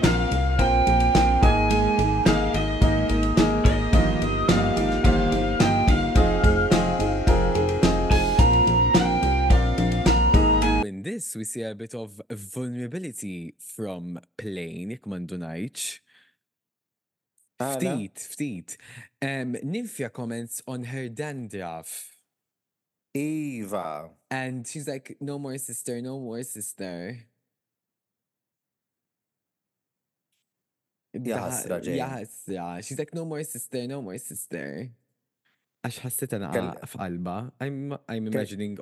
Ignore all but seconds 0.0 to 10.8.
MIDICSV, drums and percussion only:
0, 0, Header, 1, 2, 480
1, 0, Start_track
1, 0, Tempo, 557103
1, 1467, Time_signature, 4, 2, 24, 8
1, 9329, End_track
2, 0, Start_track
2, 0, Title_t, "Drums"
2, 29, Note_on_c, 9, 38, 121
2, 31, Note_on_c, 9, 51, 85
2, 115, Note_off_c, 9, 38, 0
2, 117, Note_off_c, 9, 51, 0
2, 271, Note_on_c, 9, 51, 64
2, 358, Note_off_c, 9, 51, 0
2, 508, Note_on_c, 9, 36, 85
2, 509, Note_on_c, 9, 51, 74
2, 594, Note_off_c, 9, 36, 0
2, 595, Note_off_c, 9, 51, 0
2, 749, Note_on_c, 9, 51, 58
2, 835, Note_off_c, 9, 51, 0
2, 863, Note_on_c, 9, 51, 53
2, 949, Note_off_c, 9, 51, 0
2, 989, Note_on_c, 9, 51, 73
2, 990, Note_on_c, 9, 38, 113
2, 1075, Note_off_c, 9, 51, 0
2, 1076, Note_off_c, 9, 38, 0
2, 1229, Note_on_c, 9, 36, 106
2, 1232, Note_on_c, 9, 51, 64
2, 1315, Note_off_c, 9, 36, 0
2, 1318, Note_off_c, 9, 51, 0
2, 1469, Note_on_c, 9, 51, 75
2, 1555, Note_off_c, 9, 51, 0
2, 1712, Note_on_c, 9, 51, 63
2, 1798, Note_off_c, 9, 51, 0
2, 1948, Note_on_c, 9, 38, 118
2, 1950, Note_on_c, 9, 51, 79
2, 2034, Note_off_c, 9, 38, 0
2, 2036, Note_off_c, 9, 51, 0
2, 2191, Note_on_c, 9, 51, 65
2, 2277, Note_off_c, 9, 51, 0
2, 2427, Note_on_c, 9, 36, 91
2, 2427, Note_on_c, 9, 51, 70
2, 2513, Note_off_c, 9, 36, 0
2, 2513, Note_off_c, 9, 51, 0
2, 2665, Note_on_c, 9, 51, 55
2, 2751, Note_off_c, 9, 51, 0
2, 2782, Note_on_c, 9, 51, 51
2, 2868, Note_off_c, 9, 51, 0
2, 2905, Note_on_c, 9, 51, 67
2, 2906, Note_on_c, 9, 38, 118
2, 2991, Note_off_c, 9, 51, 0
2, 2992, Note_off_c, 9, 38, 0
2, 3145, Note_on_c, 9, 36, 88
2, 3151, Note_on_c, 9, 51, 70
2, 3231, Note_off_c, 9, 36, 0
2, 3237, Note_off_c, 9, 51, 0
2, 3387, Note_on_c, 9, 36, 104
2, 3387, Note_on_c, 9, 51, 80
2, 3473, Note_off_c, 9, 36, 0
2, 3473, Note_off_c, 9, 51, 0
2, 3633, Note_on_c, 9, 51, 58
2, 3719, Note_off_c, 9, 51, 0
2, 3866, Note_on_c, 9, 38, 117
2, 3868, Note_on_c, 9, 51, 84
2, 3952, Note_off_c, 9, 38, 0
2, 3954, Note_off_c, 9, 51, 0
2, 4109, Note_on_c, 9, 51, 67
2, 4195, Note_off_c, 9, 51, 0
2, 4228, Note_on_c, 9, 38, 36
2, 4314, Note_off_c, 9, 38, 0
2, 4346, Note_on_c, 9, 36, 87
2, 4348, Note_on_c, 9, 51, 76
2, 4432, Note_off_c, 9, 36, 0
2, 4434, Note_off_c, 9, 51, 0
2, 4585, Note_on_c, 9, 51, 59
2, 4671, Note_off_c, 9, 51, 0
2, 4825, Note_on_c, 9, 51, 79
2, 4826, Note_on_c, 9, 38, 120
2, 4911, Note_off_c, 9, 51, 0
2, 4912, Note_off_c, 9, 38, 0
2, 5063, Note_on_c, 9, 36, 88
2, 5068, Note_on_c, 9, 51, 71
2, 5149, Note_off_c, 9, 36, 0
2, 5154, Note_off_c, 9, 51, 0
2, 5304, Note_on_c, 9, 36, 109
2, 5304, Note_on_c, 9, 51, 75
2, 5390, Note_off_c, 9, 36, 0
2, 5390, Note_off_c, 9, 51, 0
2, 5546, Note_on_c, 9, 36, 87
2, 5549, Note_on_c, 9, 51, 64
2, 5632, Note_off_c, 9, 36, 0
2, 5635, Note_off_c, 9, 51, 0
2, 5785, Note_on_c, 9, 38, 114
2, 5787, Note_on_c, 9, 51, 84
2, 5872, Note_off_c, 9, 38, 0
2, 5874, Note_off_c, 9, 51, 0
2, 6030, Note_on_c, 9, 51, 62
2, 6116, Note_off_c, 9, 51, 0
2, 6266, Note_on_c, 9, 36, 82
2, 6269, Note_on_c, 9, 51, 72
2, 6352, Note_off_c, 9, 36, 0
2, 6355, Note_off_c, 9, 51, 0
2, 6506, Note_on_c, 9, 51, 56
2, 6592, Note_off_c, 9, 51, 0
2, 6622, Note_on_c, 9, 51, 52
2, 6708, Note_off_c, 9, 51, 0
2, 6745, Note_on_c, 9, 51, 76
2, 6746, Note_on_c, 9, 38, 117
2, 6831, Note_off_c, 9, 51, 0
2, 6832, Note_off_c, 9, 38, 0
2, 6985, Note_on_c, 9, 36, 83
2, 6991, Note_on_c, 9, 46, 84
2, 6991, Note_on_c, 9, 51, 71
2, 7071, Note_off_c, 9, 36, 0
2, 7077, Note_off_c, 9, 46, 0
2, 7077, Note_off_c, 9, 51, 0
2, 7227, Note_on_c, 9, 36, 115
2, 7227, Note_on_c, 9, 44, 63
2, 7227, Note_on_c, 9, 51, 75
2, 7313, Note_off_c, 9, 36, 0
2, 7313, Note_off_c, 9, 44, 0
2, 7313, Note_off_c, 9, 51, 0
2, 7351, Note_on_c, 9, 51, 46
2, 7438, Note_off_c, 9, 51, 0
2, 7472, Note_on_c, 9, 51, 60
2, 7558, Note_off_c, 9, 51, 0
2, 7707, Note_on_c, 9, 38, 122
2, 7709, Note_on_c, 9, 51, 80
2, 7793, Note_off_c, 9, 38, 0
2, 7795, Note_off_c, 9, 51, 0
2, 7949, Note_on_c, 9, 51, 61
2, 8035, Note_off_c, 9, 51, 0
2, 8188, Note_on_c, 9, 36, 88
2, 8189, Note_on_c, 9, 51, 67
2, 8274, Note_off_c, 9, 36, 0
2, 8275, Note_off_c, 9, 51, 0
2, 8424, Note_on_c, 9, 51, 59
2, 8511, Note_off_c, 9, 51, 0
2, 8544, Note_on_c, 9, 51, 50
2, 8630, Note_off_c, 9, 51, 0
2, 8667, Note_on_c, 9, 38, 118
2, 8667, Note_on_c, 9, 51, 72
2, 8753, Note_off_c, 9, 51, 0
2, 8754, Note_off_c, 9, 38, 0
2, 8908, Note_on_c, 9, 36, 112
2, 8911, Note_on_c, 9, 51, 73
2, 8994, Note_off_c, 9, 36, 0
2, 8997, Note_off_c, 9, 51, 0
2, 9148, Note_on_c, 9, 51, 79
2, 9235, Note_off_c, 9, 51, 0
2, 9329, End_track
0, 0, End_of_file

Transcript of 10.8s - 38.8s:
in this, we see a bit of vulnerability from Plane, jek mandu najċ. Ftit, ftit. Um, Nymphia comments on her dandruff. Iva. And she's like, no more sister, no more sister. Jane. She's like, no more sister, no more sister. Għax ħassit għana Kell- f'qalba. I'm, I'm imagining